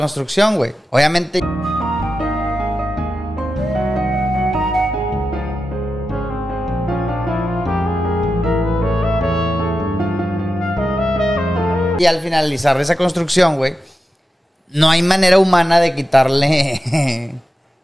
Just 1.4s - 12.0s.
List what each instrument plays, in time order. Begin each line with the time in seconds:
1.41 fingered electric bass D#2, grand piano D#4 D#5 D#6
1.62 flute D#6
1.80 grand piano A#3 A#4 A#5, flute A#5
1.99 fingered electric bass G#1, flute G5
2.19 grand piano D#3 D#4 D#5, flute F5
2.59 grand piano G#3 G#4 G#5
2.78 grand piano D#4 D#5 D#6
2.97 fingered electric bass D#2, grand piano G#3 G#4 G#5
3.37 grand piano C4 C5 C6
3.56 fingered electric bass C2, flute D#5
3.75 grand piano F#3 F#4 F#5
3.95 grand piano D#3 D#4 D#5, flute F#5
4.35 grand piano F#3 F#4 F#5
4.53 fingered electric bass G#1, grand piano D#4 D#5 D#6, flute A#5
4.73 flute F#5
4.93 grand piano G#3 G#4 G#5
5.12 fingered electric bass C#2
5.32 grand piano F3 F4 F5
5.71 grand piano G#3 G#4 C5
6.09 fingered electric bass G#1, grand piano G#3 G#4 C5, trumpet C#4
6.30 trumpet C4
6.49 grand piano G#3 G#4 C5
6.68 fingered electric bass A#1
6.87 grand piano F3 F4 F5, trumpet C#4
7.08 grand piano F3 F4 F5, trumpet D4
7.27 grand piano F3 F4 F5, trumpet E4
7.47 trumpet F4
7.65 fingered electric bass F2, grand piano G#3 G#4 A#4, trumpet G4
7.86 trumpet G#4
8.05 grand piano G#3 G#4 A#4
8.23 fingered electric bass A1
8.43 grand piano E3 E4 E5, trumpet A#4
8.63 trumpet B4
8.81 grand piano A3 G#4 A4, trumpet C#5
9.03 trumpet E5
9.20 fingered electric bass E2, grand piano A3 G#4 A4, trumpet C#5
9.59 grand piano A3 G#4 A4
9.80 fingered electric bass G2
9.99 grand piano F3 F4 F5
10.18 grand piano F3 F4 F5
10.38 grand piano F3 F4 F5
10.59 trumpet F5
10.76 fingered electric bass C2, grand piano G#3 G#4 A#4, trumpet D#5
10.98 trumpet E5
11.16 grand piano G#3 G#4 A#4, trumpet D#5
11.35 fingered electric bass F2, trumpet C5
11.55 grand piano F3 F4 F5, trumpet A4
11.75 trumpet A#4
11.94 grand piano G#3 G#4 C5, trumpet G#4